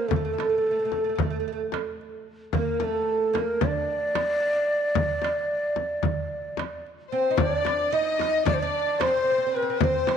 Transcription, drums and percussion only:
0.11 frame drum, darbuka dum
0.38 darbuka tek, frame drum
0.92 frame drum
1.18 frame drum, darbuka dum
1.72 darbuka tek, frame drum
2.01 darbuka ka
2.53 frame drum, darbuka dum
2.80 frame drum
3.35 darbuka tek, frame drum
3.61 frame drum, darbuka dum
4.15 darbuka tek, frame drum
4.43 darbuka ka
4.95 frame drum, darbuka dum
5.22 darbuka tek, frame drum
5.76 frame drum
6.03 frame drum, darbuka dum
6.57 darbuka tek, frame drum
6.87 darbuka ka
7.13 darbuka ka
7.38 frame drum, darbuka dum
7.65 darbuka tek, frame drum
8.19 darbuka tek, frame drum
8.46 frame drum, darbuka dum
9.01 darbuka tek, frame drum
9.28 darbuka ka
9.80 frame drum, darbuka dum
10.07 darbuka tek, frame drum

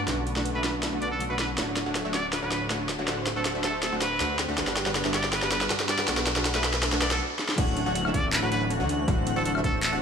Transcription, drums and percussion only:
0.08 snare, closed hi-hat
0.27 closed hi-hat
0.36 snare
0.45 closed hi-hat
0.64 snare, closed hi-hat
0.83 snare, closed hi-hat
1.02 closed hi-hat
1.20 closed hi-hat
1.39 snare, closed hi-hat
1.58 snare, closed hi-hat
1.77 snare, closed hi-hat
1.95 snare, closed hi-hat
2.14 snare, closed hi-hat
2.33 snare, closed hi-hat
2.52 snare, closed hi-hat
2.70 snare, closed hi-hat
2.89 snare, closed hi-hat
3.08 snare, closed hi-hat
3.27 snare, closed hi-hat
3.45 snare, closed hi-hat
3.64 snare, closed hi-hat
3.83 snare, closed hi-hat
4.02 snare, closed hi-hat
4.20 snare, closed hi-hat
4.39 snare, closed hi-hat
4.58 snare, closed hi-hat
4.67 snare
4.77 snare, closed hi-hat
4.86 snare
4.95 snare, closed hi-hat
5.05 snare
5.14 snare, closed hi-hat
5.24 snare
5.33 snare, closed hi-hat
5.42 snare
5.52 snare, closed hi-hat
5.61 snare
5.70 snare, closed hi-hat
5.80 snare
5.89 snare, closed hi-hat
5.99 snare
6.08 snare, closed hi-hat
6.17 snare
6.27 snare, closed hi-hat
6.36 snare
6.45 snare, closed hi-hat
6.55 snare
6.64 snare, closed hi-hat
6.74 snare
6.83 snare, closed hi-hat
6.92 snare
7.02 snare, closed hi-hat
7.11 snare
7.39 snare
7.49 snare
7.58 kick, closed hi-hat, crash
7.77 closed hi-hat
7.95 closed hi-hat
8.05 high woodblock
8.14 kick, closed hi-hat
8.33 clap, closed hi-hat
8.52 closed hi-hat
8.70 closed hi-hat
8.89 closed hi-hat
9.08 kick, closed hi-hat
9.27 closed hi-hat
9.45 closed hi-hat
9.55 high woodblock
9.64 kick, closed hi-hat
9.83 clap, closed hi-hat

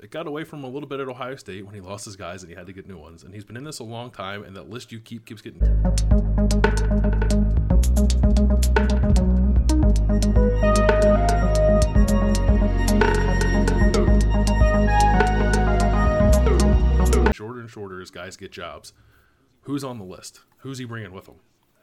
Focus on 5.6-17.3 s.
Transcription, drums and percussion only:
5.98 closed hi-hat
6.11 kick
6.51 closed hi-hat
6.64 cross-stick
6.77 cross-stick, closed hi-hat
7.04 cross-stick
7.13 cross-stick
7.22 cross-stick
7.30 closed hi-hat
7.57 kick
7.70 kick
7.84 closed hi-hat, cabasa
7.97 cabasa
8.10 closed hi-hat
8.23 kick
8.37 closed hi-hat
8.63 closed hi-hat, cabasa
8.76 cross-stick
8.90 closed hi-hat
9.03 kick
9.10 kick
9.12 kick
9.16 closed hi-hat
9.21 kick
9.56 kick
9.69 closed hi-hat
9.83 kick
9.96 closed hi-hat
10.23 closed hi-hat
10.36 kick
10.76 closed hi-hat
10.89 cross-stick
11.02 cross-stick, closed hi-hat
11.07 cross-stick
11.11 cross-stick
11.16 cross-stick
11.20 cross-stick
11.24 cross-stick
11.29 cross-stick, closed hi-hat
11.55 closed hi-hat
11.82 kick, closed hi-hat
11.95 kick
12.08 closed hi-hat, cabasa
12.35 closed hi-hat
12.48 kick
12.88 closed hi-hat, cabasa
13.01 cross-stick
13.05 cross-stick
13.08 cross-stick
13.11 cross-stick
13.15 cross-stick, closed hi-hat
13.18 cross-stick
13.21 cross-stick
13.24 cross-stick
13.41 cross-stick, closed hi-hat
13.68 cross-stick, closed hi-hat
13.81 kick
13.94 closed hi-hat, high tom
14.08 kick
14.21 closed hi-hat
14.47 closed hi-hat
14.61 kick
15.00 closed hi-hat
15.20 cross-stick
15.27 closed hi-hat
15.40 cross-stick
15.53 cross-stick, closed hi-hat
15.80 closed hi-hat
16.07 kick
16.20 kick
16.24 kick
16.29 kick
16.33 closed hi-hat, cabasa
16.46 high tom
16.60 closed hi-hat
16.73 kick
17.06 cabasa
17.13 closed hi-hat, high tom
17.26 cross-stick

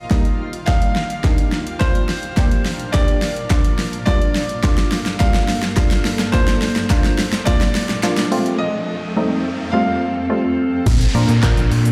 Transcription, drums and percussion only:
0.11 kick, snare, closed hi-hat
0.25 closed hi-hat
0.53 closed hi-hat
0.67 kick, snare, closed hi-hat
0.82 closed hi-hat
0.96 snare
1.10 closed hi-hat
1.24 kick, snare, closed hi-hat
1.38 closed hi-hat
1.52 snare
1.67 closed hi-hat
1.81 kick, snare, closed hi-hat
1.95 closed hi-hat
2.09 snare, open hi-hat
2.23 closed hi-hat
2.37 kick, snare, clap, closed hi-hat
2.51 closed hi-hat
2.66 snare, open hi-hat
2.80 closed hi-hat
2.94 kick, snare, clap, closed hi-hat
3.08 closed hi-hat
3.22 snare, open hi-hat
3.37 closed hi-hat
3.50 kick, snare, clap, closed hi-hat
3.65 closed hi-hat
3.79 snare, open hi-hat
3.93 closed hi-hat
4.07 kick, snare, closed hi-hat
4.22 closed hi-hat
4.35 snare, open hi-hat
4.49 closed hi-hat
4.64 kick, snare, clap, closed hi-hat
4.78 snare, closed hi-hat
4.92 snare, open hi-hat
5.06 snare, closed hi-hat
5.20 kick, snare, clap, closed hi-hat
5.34 snare, closed hi-hat
5.48 snare, open hi-hat
5.63 snare, closed hi-hat
5.77 kick, snare, clap, closed hi-hat
5.91 snare, closed hi-hat
6.05 snare, open hi-hat
6.19 snare, closed hi-hat
6.33 kick, snare, closed hi-hat
6.48 snare, closed hi-hat
6.62 snare, open hi-hat
6.76 snare, closed hi-hat
6.90 kick, snare, clap, closed hi-hat
7.04 snare, closed hi-hat
7.19 snare, open hi-hat
7.33 snare, closed hi-hat
7.47 kick, snare, clap, closed hi-hat
7.61 snare, closed hi-hat
7.75 snare, open hi-hat
7.89 snare, closed hi-hat
8.03 snare, clap, closed hi-hat
8.17 snare, closed hi-hat
8.32 open hi-hat
8.46 closed hi-hat
10.87 kick, closed hi-hat, crash, shaker
11.01 closed hi-hat, shaker
11.15 open hi-hat, shaker
11.29 closed hi-hat, shaker
11.43 kick, snare, clap, closed hi-hat, shaker
11.57 closed hi-hat, shaker
11.72 open hi-hat, shaker
11.85 closed hi-hat, shaker

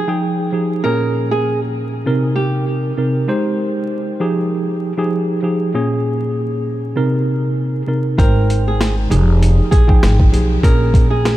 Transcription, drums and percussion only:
8.19 kick, closed hi-hat
8.50 closed hi-hat
8.81 snare, closed hi-hat
9.12 closed hi-hat
9.43 closed hi-hat
9.72 kick, closed hi-hat
9.89 kick
10.03 snare, closed hi-hat
10.20 kick
10.34 closed hi-hat
10.63 kick, closed hi-hat
10.94 kick, closed hi-hat
11.25 snare, closed hi-hat

